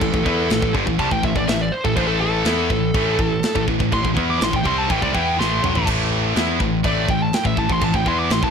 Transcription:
Already playing: lead electric guitar A4
0.01 picked electric bass A1, distorted electric guitar A2 E3, kick, china
0.14 picked electric bass A1, distorted electric guitar A2 E3, kick
0.26 picked electric bass E2, distorted electric guitar E3 B3 E4, kick
0.50 picked electric bass A1, distorted electric guitar A2 E3, snare, china
0.62 picked electric bass A1, distorted electric guitar A2 E3, kick
0.74 picked electric bass G1, distorted electric guitar G2 D3, kick
0.86 picked electric bass A1, distorted electric guitar A2 E3, kick
0.99 picked electric bass C2, distorted electric guitar C3 G3, lead electric guitar A5, kick, china
1.11 picked electric bass A1, distorted electric guitar A2 E3, lead electric guitar G5, kick
1.23 picked electric bass A1, distorted electric guitar A2 E3, lead electric guitar E5, kick
1.36 picked electric bass A1, distorted electric guitar A2 E3, lead electric guitar D5, kick
1.48 picked electric bass A1, distorted electric guitar A2 E3, lead electric guitar E5, snare, china
1.61 lead electric guitar D5
1.72 lead electric guitar C5
1.84 picked electric bass A1, distorted electric guitar A2 E3, lead electric guitar A4, kick
1.96 picked electric bass A1, distorted electric guitar A2 E3 A3, lead electric guitar C5, kick, china
2.08 lead electric guitar A4
2.21 lead electric guitar A4
2.45 picked electric bass E2, distorted electric guitar E3 B3 E4, snare, china
2.70 picked electric bass A1, distorted electric guitar A2 E3, kick
2.94 picked electric bass A1, distorted electric guitar A2 E3 A3, kick, china
3.19 picked electric bass A1, distorted electric guitar A2 E3, kick
3.43 snare, china
3.55 picked electric bass A1, distorted electric guitar A2 E3, kick
3.68 picked electric bass A1, distorted electric guitar A2 E3, kick
3.79 picked electric bass A1, distorted electric guitar A2 E3, kick
3.92 picked electric bass A1, distorted electric guitar A2 E3, lead electric guitar C6, kick, china
4.03 picked electric bass A1, distorted electric guitar A2 E3, kick
4.15 picked electric bass E2, distorted electric guitar E3 B3 E4, kick
4.30 lead electric guitar D6
4.39 picked electric bass A1, distorted electric guitar A2 E3, snare, china
4.44 lead electric guitar C6
4.51 picked electric bass A1, distorted electric guitar A2 E3, kick
4.56 lead electric guitar G5
4.64 picked electric bass C2, distorted electric guitar C3 G3 C4, lead electric guitar C6, kick
4.78 lead electric guitar A5
4.88 picked electric bass A1, distorted electric guitar A2 E3, lead electric guitar G5, kick, china
5.00 picked electric bass C2, distorted electric guitar C3 G3, lead electric guitar D5, kick
5.12 picked electric bass E2, distorted electric guitar E3 B3 E4, lead electric guitar G5, kick
5.37 picked electric bass A1, distorted electric guitar A2 E3 A3, lead electric guitar C6, snare
5.62 picked electric bass B1, distorted electric guitar B2 F#3, mid tom
5.74 picked electric bass A1, distorted electric guitar A2 E3, floor tom
5.86 picked electric bass A1, distorted electric guitar A2 E3 A3, kick, china, crash
6.35 picked electric bass E2, distorted electric guitar E3 B3 E4, snare, china
6.60 picked electric bass A1, distorted electric guitar A2 E3, kick
6.84 picked electric bass A1, distorted electric guitar A2 E3 A3, lead electric guitar D5, kick, china
7.08 picked electric bass A1, distorted electric guitar A2 E3, lead electric guitar G5, kick
7.22 lead electric guitar A5
7.33 lead electric guitar G5, snare, china
7.45 picked electric bass A1, distorted electric guitar A2 E3, lead electric guitar E5, kick
7.57 picked electric bass A1, distorted electric guitar A2 E3, lead electric guitar A5, kick
7.70 picked electric bass A1, distorted electric guitar A2 E3, lead electric guitar C6, kick
7.82 picked electric bass A1, distorted electric guitar A2 E3, lead electric guitar A5, kick, china
7.94 picked electric bass A1, distorted electric guitar A2 E3, lead electric guitar G5, kick
8.06 picked electric bass E2, distorted electric guitar E3 B3 E4, lead electric guitar C6, kick
8.19 lead electric guitar D6
8.30 picked electric bass A1, distorted electric guitar A2 E3, lead electric guitar C6, snare, china
8.43 picked electric bass A1, distorted electric guitar A2 E3, lead electric guitar A5, kick

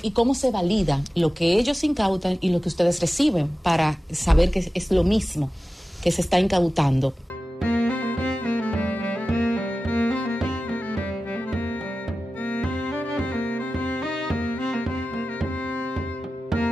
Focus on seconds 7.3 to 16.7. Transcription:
Already playing: harmonium C3
7.34 frame drum
7.61 harmonium C3, viola da gamba A#3, shawm A#4, frame drum
7.89 viola da gamba C4, shawm C5
8.02 viola da gamba A#3
8.17 viola da gamba C4, shawm C5, frame drum
8.44 viola da gamba A#3, shawm A#4, frame drum
8.59 viola da gamba A3, shawm A4
8.73 viola da gamba G3, shawm G4, frame drum
9.00 viola da gamba G3, shawm G4
9.16 viola da gamba A3, shawm A4
9.28 viola da gamba A#3, shawm A#4, frame drum
9.56 viola da gamba G3, frame drum
9.85 viola da gamba A#3, shawm A#4, frame drum
10.10 viola da gamba C4
10.14 shawm C5
10.25 viola da gamba A#3, shawm A#4
10.40 viola da gamba C4, shawm C5, frame drum
10.68 viola da gamba A#3, shawm A#4, frame drum
10.82 viola da gamba A3, shawm A4
10.96 viola da gamba G3, shawm G4, frame drum
11.25 viola da gamba G3, shawm G4, frame drum
11.36 viola da gamba A#3
11.41 viola da gamba A3
11.46 shawm C5
11.53 viola da gamba A#3, shawm A#4, frame drum
11.81 viola da gamba G3, frame drum
12.08 harmonium C3, frame drum
12.35 viola da gamba A#3, shawm A#4
12.63 viola da gamba C4, shawm C5, frame drum
12.92 viola da gamba D4, shawm D5
13.04 viola da gamba D4, shawm D5
13.17 viola da gamba C4, shawm C5, frame drum
13.32 viola da gamba A#3, shawm A#4
13.59 viola da gamba C4, shawm C5
13.74 viola da gamba C4, shawm C5, frame drum
14.02 viola da gamba D#4, shawm D#5, frame drum
14.30 viola da gamba A#3, shawm A#4, frame drum
14.59 viola da gamba C4, shawm C5
14.72 viola da gamba A#3, shawm A#4
14.86 viola da gamba C4, shawm C5, frame drum
15.13 viola da gamba A#3, frame drum
15.28 viola da gamba A#3, shawm A#4
15.41 viola da gamba C4, shawm C5, frame drum
15.68 frame drum
15.96 frame drum
16.24 frame drum
16.52 harmonium C3, viola da gamba A#3, hammered dulcimer A#4, shawm A#4, frame drum

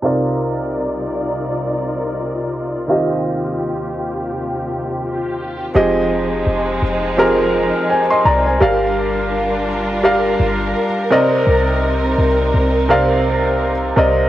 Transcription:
0.02 string section C2 C3 D#4 F4 A#4 D5, grand piano C3 C4 D#4 F4 A#4 D5
2.88 string section D#2 C3 G4, grand piano D#3 C4 F4 G4 D#5
5.75 808-style bass F1, grand piano F3 C4 G4 G#4 D#5, string section F3 G#3 C4 D#4
6.47 808-style bass F1
6.82 808-style bass F1
7.17 grand piano F3 C4 G4 G#4 A#4
7.90 grand piano C5 G#5
8.11 grand piano D#5 C6
8.25 808-style bass C2, grand piano D5 A#5
8.46 grand piano C5 G#5
8.60 808-style bass G1, grand piano G3 G4 A#4 D5 F5, string section G3 D4 F4 A#4
10.03 grand piano G3 G4 A#4 D5 F5
10.40 808-style bass G1
11.10 grand piano C3 C4 A#4 D5 D#5, string section C3 C4 D#4
11.47 808-style bass C2
12.18 808-style bass C2
12.54 808-style bass C2
12.89 grand piano C3 C4 A#4 D5 F5
13.96 808-style bass C2, grand piano C3 C4 A#4 D5 D#5

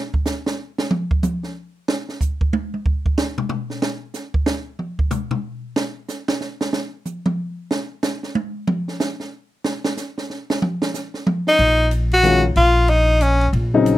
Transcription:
0.14 kick
0.26 snare, hi-hat pedal
0.46 snare
0.78 snare
0.91 mid tom
1.11 kick
1.23 hi-hat pedal, mid tom
1.43 snare
1.88 snare
2.09 snare
2.21 kick, hi-hat pedal
2.41 kick
2.53 high tom
2.74 high tom
2.86 kick
3.06 kick
3.18 snare, hi-hat pedal
3.38 floor tom
3.49 floor tom
3.70 snare
3.82 snare
4.14 snare, hi-hat pedal
4.34 kick
4.46 snare
4.79 mid tom
4.99 kick
5.11 floor tom, hi-hat pedal
5.31 floor tom
5.76 snare
6.08 snare, hi-hat pedal
6.28 snare
6.41 snare
6.61 snare
6.73 snare
7.05 hi-hat pedal, mid tom
7.26 mid tom
7.71 snare
8.03 snare, hi-hat pedal
8.23 snare
8.35 high tom
8.67 mid tom
8.88 snare
9.00 snare, hi-hat pedal
9.20 snare
9.64 snare
9.84 snare
9.97 snare, hi-hat pedal
10.18 snare
10.30 snare
10.50 snare
10.62 mid tom
10.82 snare
10.94 snare, hi-hat pedal
11.14 snare
11.27 mid tom
11.47 tenor saxophone D#4, snare
11.59 upright bass A#1, ride
11.91 hi-hat pedal, ride
12.11 tenor saxophone F#4, ride
12.23 grand piano D#3 G#3 C#4 F4, hi-hat pedal, ride
12.56 upright bass A#1, tenor saxophone F4, ride
12.88 tenor saxophone D#4, ride
13.21 tenor saxophone C#4, hi-hat pedal, ride
13.41 ride
13.53 upright bass A#1, ride
13.74 grand piano C#3 F#3 C4 D#4
13.86 hi-hat pedal, ride

